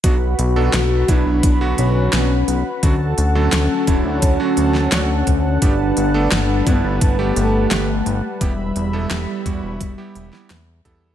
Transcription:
0.04 0.35 B1 loud
0.04 0.14 F#3 medium
0.04 0.14 B3 medium
0.04 0.14 D4 medium
0.04 1.10 F#4 loud
0.04 0.14 F#4 medium
0.04 2.80 F#4 medium
0.04 2.80 B4 medium
0.04 8.37 F#5 medium
0.04 2.80 B5 medium
0.04 kick loud
0.04 closed hi-hat medium
0.39 0.70 B1 loud
0.39 closed hi-hat medium
0.56 1.04 F#3 medium
0.56 1.04 B3 medium
0.56 1.04 D4 medium
0.56 1.04 A4 loud
0.73 1.04 B1 medium
0.73 snare loud
0.73 closed hi-hat loud
1.08 1.24 B1 loud
1.08 1.57 F#3 medium
1.08 1.57 B3 medium
1.08 1.66 D4 medium
1.08 1.57 D4 medium
1.08 1.57 E4 medium
1.08 kick loud
1.08 closed hi-hat medium
1.26 1.41 B1 medium
1.43 1.74 B1 medium
1.43 kick loud
1.43 closed hi-hat medium
1.61 2.09 D3 medium
1.61 2.09 F#3 medium
1.61 2.09 B3 medium
1.61 2.09 F#4 loud
1.78 2.09 B1 medium
1.78 2.69 C#4 loud
1.78 closed hi-hat medium
2.13 2.44 B1 medium
2.13 2.29 F#3 medium
2.13 2.29 B3 medium
2.13 2.29 D4 medium
2.13 2.29 F#4 loud
2.13 snare loud
2.13 closed hi-hat loud
2.48 2.63 B1 medium
2.48 closed hi-hat medium
2.83 3.14 D2 medium
2.83 2.93 F#3 medium
2.83 2.93 A3 medium
2.83 5.63 C#4 loud
2.83 2.93 D4 medium
2.83 5.59 F#4 medium
2.83 2.93 F#4 medium
2.83 5.59 A4 medium
2.83 5.59 A5 medium
2.83 kick loud
2.83 closed hi-hat medium
3.18 3.49 D2 medium
3.18 closed hi-hat medium
3.35 3.83 D3 medium
3.35 3.83 F#3 medium
3.35 3.83 A3 medium
3.35 3.83 A4 loud
3.52 3.68 D2 loud
3.52 snare loud
3.52 closed hi-hat loud
3.87 4.03 D1 medium
3.87 4.36 D3 medium
3.87 4.36 F#3 medium
3.87 4.36 A3 medium
3.87 4.36 E4 medium
3.87 kick loud
3.87 closed hi-hat medium
4.05 4.20 D2 medium
4.22 4.38 D2 medium
4.22 kick loud
4.22 closed hi-hat medium
4.40 4.88 D3 medium
4.40 4.88 F#3 medium
4.40 4.88 A3 medium
4.40 4.88 F#4 medium
4.57 4.88 D2 medium
4.57 closed hi-hat medium
4.75 snare soft
4.92 5.23 D2 medium
4.92 5.08 F#3 medium
4.92 5.08 A3 medium
4.92 5.08 D4 medium
4.92 5.08 F#4 medium
4.92 snare loud
4.92 closed hi-hat medium
5.27 5.58 D2 loud
5.27 kick medium
5.27 closed hi-hat medium
5.62 5.93 G1 loud
5.62 11.14 G3 medium
5.62 5.72 A3 medium
5.62 5.72 B3 medium
5.62 6.68 D4 loud
5.62 5.72 D4 medium
5.62 5.72 G4 medium
5.62 11.14 B4 medium
5.62 8.38 A5 medium
5.62 kick loud
5.62 closed hi-hat medium
5.97 6.28 G1 loud
5.97 closed hi-hat medium
6.14 6.62 A3 medium
6.14 6.62 B3 medium
6.14 6.62 D4 medium
6.14 6.62 A4 loud
6.32 6.63 G1 loud
6.32 snare loud
6.32 closed hi-hat medium
6.66 6.82 G1 loud
6.66 7.15 A3 medium
6.66 7.38 B3 medium
6.66 7.15 B3 medium
6.66 7.15 D4 medium
6.66 7.15 E4 medium
6.66 kick loud
6.66 closed hi-hat medium
6.84 7.00 G1 medium
7.01 7.32 G1 medium
7.01 kick loud
7.01 closed hi-hat loud
7.19 7.67 A3 medium
7.19 7.67 B3 medium
7.19 7.67 D4 medium
7.19 7.67 G4 medium
7.36 7.67 G1 medium
7.36 8.27 A3 loud
7.36 closed hi-hat medium
7.71 8.02 G1 medium
7.71 7.87 A3 medium
7.71 7.87 B3 medium
7.71 7.87 D4 medium
7.71 7.87 G4 loud
7.71 snare loud
7.71 closed hi-hat loud
8.06 8.21 G1 loud
8.06 closed hi-hat medium
8.41 8.72 E1 medium
8.41 11.06 G3 loud
8.41 8.51 G3 medium
8.41 8.51 B3 medium
8.41 8.51 E4 medium
8.41 8.51 G4 medium
8.41 11.14 E5 medium
8.41 11.14 B5 medium
8.41 kick loud
8.41 closed hi-hat medium
8.76 9.07 E1 loud
8.76 closed hi-hat medium
8.93 9.41 G3 medium
8.93 9.41 B3 medium
8.93 9.41 E4 medium
8.93 9.41 A4 loud
9.11 9.26 E1 loud
9.11 snare loud
9.11 closed hi-hat medium
9.46 9.61 E2 medium
9.46 9.94 G3 medium
9.46 9.94 B3 medium
9.46 9.94 E4 medium
9.46 9.94 F#4 medium
9.46 kick loud
9.46 closed hi-hat medium
9.63 9.78 E1 loud
9.81 9.96 E1 loud
9.81 kick loud
9.81 closed hi-hat medium
9.98 10.29 G3 medium
9.98 10.29 B3 medium
9.98 10.29 E4 medium
9.98 10.29 G4 loud
10.15 10.31 E1 medium
10.15 closed hi-hat medium
10.33 10.49 G3 medium
10.33 10.49 B3 medium
10.33 10.49 E4 medium
10.33 10.49 G4 medium
10.33 snare soft
10.50 10.81 E2 loud
10.50 snare loud
10.50 closed hi-hat medium
10.85 11.14 E2 medium
10.85 11.14 G3 medium
10.85 11.14 B3 medium
10.85 11.14 E4 medium
10.85 11.14 A4 loud
10.85 kick medium
10.85 closed hi-hat medium

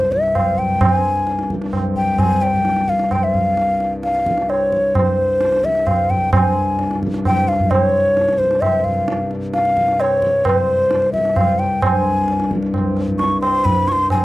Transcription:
0.00 0.81 C2 medium
0.00 0.81 G2 medium
0.00 0.14 C5 medium
0.00 tabla te medium
0.12 0.37 E5 medium
0.12 tabla ke medium
0.23 tabla te soft
0.35 0.60 F5 medium
0.35 tabla na medium
0.35 tabla ge medium
0.58 0.82 G5 medium
0.58 tabla ge soft
0.81 6.32 C2 medium
0.81 6.32 G2 medium
0.81 0.93 G5 medium
0.81 tabla na loud
0.81 tabla ge medium
0.93 1.51 G#5 medium
1.27 tabla te medium
1.39 tabla te medium
1.50 tabla ke soft
1.62 tabla te medium
1.73 tabla na medium
1.73 tabla ge medium
1.96 2.21 G5 medium
1.96 tabla ge soft
2.18 2.44 G#5 medium
2.18 tabla na medium
2.18 tabla ge medium
2.42 2.91 G5 medium
2.42 tabla te medium
2.54 tabla ge medium
2.65 tabla te medium
2.76 tabla te medium
2.88 3.14 F5 medium
2.88 tabla ke soft
2.99 tabla te medium
3.11 3.25 G5 medium
3.11 tabla na medium
3.11 tabla ge medium
3.23 3.92 F5 medium
3.34 tabla ge soft
3.57 tabla te medium
3.80 tabla te medium
4.03 4.51 F5 medium
4.03 tabla te medium
4.15 tabla te medium
4.26 tabla ke soft
4.38 tabla te medium
4.50 4.97 C#5 medium
4.50 tabla na medium
4.72 tabla ke soft
4.95 5.66 C5 medium
4.95 tabla na medium
4.95 tabla ge medium
5.41 tabla te medium
5.52 tabla te medium
5.64 5.88 E5 medium
5.64 tabla ke medium
5.75 tabla te medium
5.87 6.12 F5 medium
5.87 tabla na medium
5.87 tabla ge soft
6.10 6.33 G5 medium
6.10 tabla ge soft
6.33 11.80 C2 medium
6.33 11.81 G2 medium
6.33 6.98 G#5 medium
6.33 tabla na loud
6.33 tabla ge medium
6.79 tabla te medium
6.91 tabla te medium
7.03 tabla ke medium
7.14 tabla te medium
7.25 7.50 G5 medium
7.25 tabla na medium
7.25 tabla ge medium
7.48 7.73 F5 medium
7.48 tabla te medium
7.60 tabla ge medium
7.71 8.40 C#5 medium
7.71 tabla na medium
7.71 tabla ge medium
8.17 tabla te medium
8.29 tabla te medium
8.38 8.63 C5 medium
8.38 tabla ke medium
8.51 tabla te medium
8.61 8.86 E5 medium
8.61 tabla na medium
8.61 tabla ge medium
8.84 9.31 F5 medium
8.84 tabla ge medium
9.08 tabla te medium
9.31 tabla te medium
9.54 10.02 F5 medium
9.54 tabla te medium
9.65 tabla te medium
9.77 tabla ke medium
9.88 tabla te medium
10.00 10.47 C#5 medium
10.00 tabla na medium
10.22 tabla ke medium
10.45 10.58 B4 medium
10.45 tabla na medium
10.45 tabla ge medium
10.58 11.12 C5 medium
10.91 tabla te medium
11.02 tabla te medium
11.13 11.38 E5 medium
11.13 tabla ke medium
11.25 tabla te medium
11.36 11.60 F5 medium
11.36 tabla na medium
11.36 tabla ge medium
11.59 11.84 G5 medium
11.59 tabla te medium
11.82 14.24 C2 medium
11.82 14.24 G2 medium
11.82 12.51 G#5 medium
11.82 tabla na loud
11.82 tabla ge medium
12.28 tabla te medium
12.40 tabla te medium
12.51 tabla ke medium
12.63 tabla te medium
12.74 tabla na medium
12.74 tabla ge medium
12.97 tabla te medium
13.08 tabla ge soft
13.19 13.40 C#6 medium
13.19 tabla te medium
13.41 13.66 C6 medium
13.41 tabla na medium
13.65 13.90 B5 medium
13.65 tabla tin medium
13.65 tabla ge medium
13.88 13.93 C#6 medium
13.88 tabla te medium
13.92 14.11 C6 medium
14.10 14.24 G#5 medium
14.10 tabla na medium
14.10 tabla ge medium

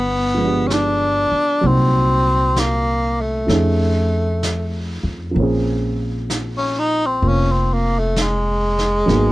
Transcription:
0.00 1.27 G1 medium
0.00 0.69 B3 medium
0.34 1.61 F3 soft
0.34 1.62 G#3 soft
0.40 1.64 B3 soft
0.40 1.65 D4 soft
0.45 1.66 G4 soft
0.67 0.74 C#4 medium
0.67 brush sweep soft
0.67 snare soft
0.67 hi-hat pedal soft
0.73 1.68 D4 medium
1.32 muted upright bass stroke soft
1.61 3.45 C2 medium
1.61 3.49 A#2 soft
1.61 3.48 F#3 medium
1.61 3.49 C4 soft
1.61 3.49 D#4 soft
1.61 brush sweep soft
1.66 2.61 C4 medium
1.66 3.51 F#4 medium
2.56 3.23 A#3 medium
2.56 brush sweep soft
2.56 snare soft
2.56 hi-hat pedal soft
3.21 5.06 A3 medium
3.47 5.00 F2 medium
3.47 5.30 F3 soft
3.47 5.36 A3 soft
3.47 5.37 C#4 soft
3.47 brush sweep soft
3.47 snare soft
3.51 5.37 D#4 soft
3.51 5.38 G#4 soft
4.43 brush sweep soft
4.43 snare soft
4.43 hi-hat pedal soft
5.03 5.33 F2 medium
5.31 9.05 F3 soft
5.31 7.20 A#3 soft
5.36 7.18 A#1 medium
5.36 7.21 C4 soft
5.36 brush sweep soft
5.40 9.10 C#4 soft
5.40 9.10 G#4 medium
6.30 brush sweep soft
6.30 snare soft
6.30 hi-hat pedal medium
6.57 6.81 C#4 medium
6.79 7.07 D#4 medium
7.06 7.30 C4 medium
7.22 9.04 F1 medium
7.22 9.06 A#3 soft
7.22 9.08 C4 soft
7.22 9.09 F4 soft
7.22 brush sweep soft
7.28 7.53 C#4 medium
7.52 7.75 C4 medium
7.73 8.00 A#3 medium
7.99 8.23 A3 medium
8.16 brush sweep soft
8.16 snare soft
8.16 hi-hat pedal soft
8.21 9.32 G#3 medium
8.78 snare soft
9.06 9.32 G#1 medium
9.06 9.32 F#3 medium
9.06 9.32 A#3 soft
9.06 9.32 B3 soft
9.06 9.32 D#4 soft
9.06 brush sweep soft
9.06 snare soft
9.11 9.32 G#4 medium

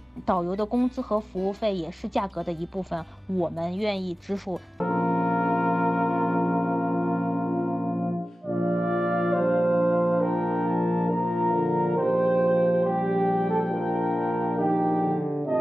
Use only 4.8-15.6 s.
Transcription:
4.80 8.09 A#1 soft
4.80 8.09 F3 soft
4.80 8.13 C#4 soft
4.80 8.10 F4 soft
4.80 8.00 A#4 medium
8.44 11.93 A#1 soft
8.44 9.36 F3 soft
8.44 9.36 F4 soft
8.44 9.35 D5 medium
8.44 10.24 F5 soft
9.33 9.78 G3 soft
9.33 11.12 D4 soft
9.33 10.22 C5 medium
9.77 11.08 F3 soft
10.20 11.09 A#4 medium
10.20 10.68 G5 soft
10.66 11.11 A5 soft
11.09 11.54 F3 soft
11.09 11.97 F4 soft
11.09 11.96 A#4 medium
11.09 11.97 A#5 soft
11.53 11.99 D3 soft
11.97 15.14 A#1 soft
11.97 12.42 D#3 soft
11.97 13.74 G4 soft
11.97 12.83 C5 medium
11.97 12.83 G5 soft
12.41 12.86 F3 soft
12.84 13.72 G3 soft
12.84 13.49 G4 medium
12.84 15.14 G5 soft
13.49 13.59 A4 soft
13.71 14.57 F3 soft
13.71 14.61 D4 soft
13.71 14.57 A#4 medium
14.58 15.01 D#3 soft
14.58 15.18 D#4 soft
14.58 15.17 G4 medium
15.01 15.46 D3 soft
15.45 15.61 A1 soft
15.45 15.61 C3 soft
15.45 15.61 F4 soft
15.45 15.61 D#5 medium
15.45 15.61 A5 soft

